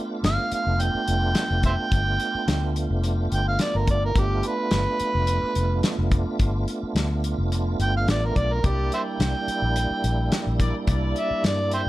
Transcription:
Already playing: A3 B3 D4 F4
0.23 G1 F5, snare, closed hi-hat
0.52 F5, muted fingered electric bass stroke, closed hi-hat
0.67 F1
0.80 G5, closed hi-hat
0.95 muted fingered electric bass stroke
1.08 F1, closed hi-hat
1.35 snare, closed hi-hat
1.51 F1
1.63 C5 E5 G5, kick, closed hi-hat
1.92 G1, kick, closed hi-hat
2.20 closed hi-hat
2.35 muted fingered electric bass stroke
2.48 D2, snare, closed hi-hat
2.76 closed hi-hat
2.90 F1
3.04 closed hi-hat
3.32 G1 G5, closed hi-hat
3.48 F5
3.59 D5, snare, closed hi-hat
3.75 G1 A#4
3.87 D5, kick, closed hi-hat
4.05 A#4
4.14 G1 A3 B3 D4 F4, kick, closed hi-hat
4.19 G4
4.43 B4, closed hi-hat
4.71 G1, snare, closed hi-hat
5.00 muted fingered electric bass stroke, closed hi-hat
5.15 F1
5.27 closed hi-hat
5.43 muted fingered electric bass stroke
5.55 F1, closed hi-hat
5.83 snare, closed hi-hat
5.99 F1
6.11 kick, closed hi-hat
6.39 G1, kick, closed hi-hat
6.68 closed hi-hat
6.83 muted fingered electric bass stroke
6.95 D2, snare, closed hi-hat
7.24 closed hi-hat
7.38 F1
7.52 closed hi-hat
7.79 G1 G5, closed hi-hat
7.97 F5
8.07 A1 D5, snare, closed hi-hat
8.25 A#4
8.36 B1 D5, kick, closed hi-hat
8.53 A#4
8.62 C2 G3 A#3 D4 E4 G4 A#4 D5, kick, closed hi-hat
8.92 C5 E5 G5, closed hi-hat
9.20 C2, snare, closed hi-hat
9.48 muted fingered electric bass stroke, closed hi-hat
9.62 A#1
9.76 closed hi-hat
9.90 muted fingered electric bass stroke
10.04 A#1, closed hi-hat
10.32 snare, closed hi-hat
10.47 A#1
10.59 E4 A#4 D5, kick, closed hi-hat
10.87 C2 E4 A#4 D5, kick, closed hi-hat
11.16 E5, closed hi-hat
11.31 muted fingered electric bass stroke
11.44 G2 D5, snare, closed hi-hat
11.71 C5 E5 G5, closed hi-hat

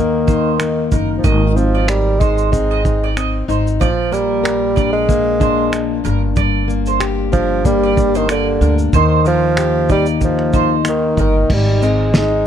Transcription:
Already playing: D#2 D#3 A#3 D#4 A#4
0.27 D#4 C5, kick, shaker
0.60 A#3, finger snap, shaker
0.92 F#1 D#4 A#4, kick, shaker
1.18 F3
1.24 G#1 D#3 D#5, kick, shaker
1.56 F3 C4, shaker
1.75 D5
1.88 G3 A#4, finger snap, shaker
2.20 G#3 D#4 C5, kick, shaker
2.38 shaker
2.52 G#3 C4, kick, shaker
2.71 D#5
2.85 D#4, kick, shaker
3.04 D5
3.17 C4 D#5, finger snap, shaker
3.48 G#1 D#4 C5, shaker
3.67 shaker
3.80 A#1 A#2 F3 D5, kick, shaker
4.12 G3 A#3 A#4, shaker
4.44 A#4, finger snap, shaker
4.76 D4 D5, kick, shaker
4.93 G#3
5.09 A#3, kick, shaker
5.40 D4 C5, kick, shaker
5.72 A#3, finger snap, shaker
6.04 G1 G2 A#4, shaker
6.36 G2 D5, kick, shaker
6.68 A#3, shaker
6.86 C5, shaker
7.00 G4, finger snap, shaker
7.32 F3 D4 A#4, kick, shaker
7.65 G3 A#3, kick, shaker
7.83 D5
7.96 D4, kick, shaker
8.15 D#3 C5, shaker
8.29 D3 A#3 D5, finger snap, shaker
8.61 D2 D4 A#4, shaker
8.79 shaker
8.93 D#2 D#3 C5, kick, shaker
9.25 F3 A#3 A#4, shaker
9.57 G4, finger snap, shaker
9.89 G3 D#4 D5, kick, shaker
10.06 shaker
10.21 F3 A#3, kick, shaker
10.39 finger snap
10.53 D#4 C5, kick, shaker
10.85 D#3 A#3, finger snap, shaker
11.17 G1 D#3 D#4 A#4, kick, shaker
11.50 G#1 G3, kick, crash
11.82 G#3 C4 A#4, shaker
12.14 G#3 D#4, snare, shaker

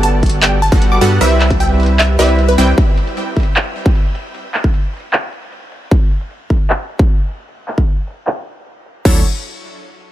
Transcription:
Already playing: G1 G3 B3 F#4 A4 D5
0.03 A5, closed hi-hat
0.23 kick, closed hi-hat
0.26 closed hi-hat
0.29 closed hi-hat
0.42 G5, clap, closed hi-hat
0.62 A5, closed hi-hat
0.72 G1 G3 B3 F#4 A4 F#5, kick, closed hi-hat
0.82 closed hi-hat
0.92 D6
1.01 G2 G3 B3 F#4 A4 F#5, closed hi-hat
1.21 C2 G3 C4 E4 B4 E5, closed hi-hat
1.41 clap, closed hi-hat
1.50 kick, closed hi-hat
1.60 G5, closed hi-hat
1.80 closed hi-hat
1.83 closed hi-hat
1.86 closed hi-hat
1.99 E5, clap, closed hi-hat
2.19 C2 G3 C4 E4 B4 D5 E5, closed hi-hat
2.29 closed hi-hat
2.39 closed hi-hat
2.48 B4
2.58 C2 G3 C4 E4 B4 G5, closed hi-hat
2.78 kick, closed hi-hat
2.97 closed hi-hat
3.07 closed hi-hat
3.17 closed hi-hat
3.37 kick, closed hi-hat
3.40 closed hi-hat
3.43 closed hi-hat
3.56 clap, closed hi-hat
3.76 closed hi-hat
3.86 kick, closed hi-hat
3.95 closed hi-hat
4.15 closed hi-hat
4.35 closed hi-hat
4.54 clap, closed hi-hat
4.64 kick, closed hi-hat
4.74 closed hi-hat
4.93 closed hi-hat
4.97 closed hi-hat
5.00 closed hi-hat
5.13 clap, closed hi-hat
5.33 closed hi-hat
5.43 closed hi-hat
5.52 closed hi-hat
5.72 closed hi-hat
5.91 kick
6.11 closed hi-hat
6.21 closed hi-hat
6.31 closed hi-hat
6.50 kick, closed hi-hat
6.54 closed hi-hat
6.57 closed hi-hat
6.70 clap, closed hi-hat
6.89 closed hi-hat
6.99 kick
7.09 closed hi-hat
7.29 closed hi-hat
7.48 closed hi-hat
7.68 clap, closed hi-hat
7.78 kick
7.88 closed hi-hat
8.07 closed hi-hat
8.10 closed hi-hat
8.14 closed hi-hat
8.27 clap, closed hi-hat
8.46 closed hi-hat
8.56 closed hi-hat
8.66 closed hi-hat
8.86 closed hi-hat
9.05 D2 F#3 D4 E4 A4 C#5, kick, crash

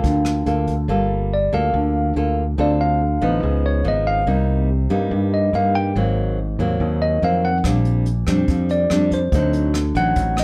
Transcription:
Already playing: A#3 F4 A4 G5
0.03 D2 D3, kick, closed hi-hat
0.25 cross-stick, closed hi-hat
0.46 D2 A#3 F4 A4, closed hi-hat
0.67 kick, closed hi-hat
0.88 G1 G3 A#3 F4 A4
1.34 D5
1.53 D2 A#3 F4 A4 F5
1.74 D2 D3
2.16 D2 A#3 F4 A4
2.58 D2 D3 C4 F4 A4 D5
2.81 F5
3.21 A1 F3 B3 D#4
3.43 C#2 C#3
3.66 C#5
3.84 G#1 F3 B3 D#4 D#5
4.07 F5
4.26 C2 C3 G3 A#3 D#4
4.90 G2 G3 A#3 D#4
5.11 G2
5.34 D#5
5.53 G2 G3 A#3 D#4 F5
5.75 G5
5.95 G#1 G#2 F#3 A#3 C4
6.59 D#2 F#3 A#3 C4
6.80 D#2 D#3
7.02 D#5
7.22 F2 F#3 A#3 C4 F5
7.45 F#5
7.64 A#1 A#2 G3 C4 D4, kick, cross-stick, closed hi-hat
7.85 closed hi-hat
8.06 closed hi-hat
8.27 F2 G3 C4 D4, kick, cross-stick, closed hi-hat
8.48 F2 F3, kick, closed hi-hat
8.69 D5, closed hi-hat
8.90 F2 G3 C4 D4, cross-stick, closed hi-hat
9.11 C5, kick, closed hi-hat
9.32 D2 D3 F#3 C4 D#4, kick, closed hi-hat
9.53 closed hi-hat
9.74 cross-stick, closed hi-hat
9.95 A1 F#3 C4 D#4 F#5, kick, closed hi-hat
10.16 A1, kick, closed hi-hat
10.37 D#5, cross-stick, closed hi-hat

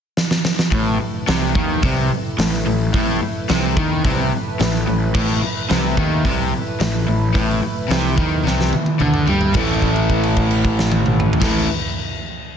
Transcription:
0.17 snare
0.31 snare
0.45 snare
0.59 snare
0.71 A1 A2 A3 E4 B4, kick, open hi-hat
1.00 muted overdriven electric guitar stroke, muted picked electric bass stroke
1.27 C2 C3, snare, open hi-hat
1.55 D#2 D#3, kick
1.83 C2 C3, kick, open hi-hat
2.38 A1 A2, snare, open hi-hat
2.54 snare
2.66 A1 A2
2.94 A1 A2, kick, open hi-hat
3.22 muted picked electric bass stroke, muted overdriven electric guitar stroke
3.49 C2 C3, snare, open hi-hat
3.77 D#2 D#3, kick
4.04 C2 C3, kick, open hi-hat
4.59 A1 A2, snare, open hi-hat
4.74 snare
4.87 A1 A2
5.15 A1 A2, kick, crash
5.44 muted picked electric bass stroke, muted overdriven electric guitar stroke
5.70 C2 C3, snare, open hi-hat
5.97 D#2 D#3, kick
6.25 C2 C3, kick, open hi-hat
6.80 A1 A2, snare, open hi-hat
7.07 A1 A2
7.33 A1 A2, kick, open hi-hat
7.62 muted overdriven electric guitar stroke, muted picked electric bass stroke
7.88 C2 C3, snare, open hi-hat
8.17 D#2 D#3, kick
8.43 C2 C3, snare
8.61 snare
8.73 high tom
8.86 high tom
8.99 D2 D3, mid tom
9.14 mid tom
9.27 G2 G3, floor tom
9.41 floor tom
9.53 A1 A2 E3 A3 B4, kick, crash
9.57 A3 E4
9.82 kick, crash
9.96 crash
10.09 kick, crash
10.23 crash
10.36 kick, crash
10.51 crash
10.64 kick, crash
10.79 snare
10.92 high tom
11.06 mid tom
11.20 mid tom
11.33 floor tom
11.40 A1 A2 E3 A3 E4 B4, kick, snare, crash

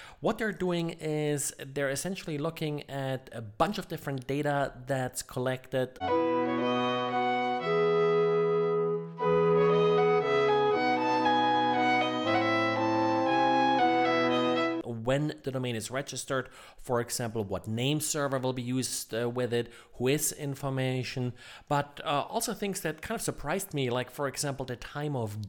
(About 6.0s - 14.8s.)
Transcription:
6.08 B2 B3 E4 B4
6.47 C#5
6.60 B3 F#4 D#5
7.11 B3 F#4 F#5
7.63 E3 B3 G#4 E5
9.18 E3 B3 A4 B4
9.24 G#4
9.57 C#5
9.71 D#5
9.98 F#5
10.22 C#3 B3 A4 E5
10.26 G#4
10.48 G#5
10.73 B2 B3 D#4 F#5
10.98 A5
11.25 G#5
11.75 B3 D#4 F#5
12.01 D#5
12.25 A2 C4 E4 E5
12.34 F#5
12.41 E5
12.76 C4 E4 A5
13.28 C3 G#5
13.78 B2 B3 E4 F#5
14.05 E5
14.31 D#5
14.57 E5

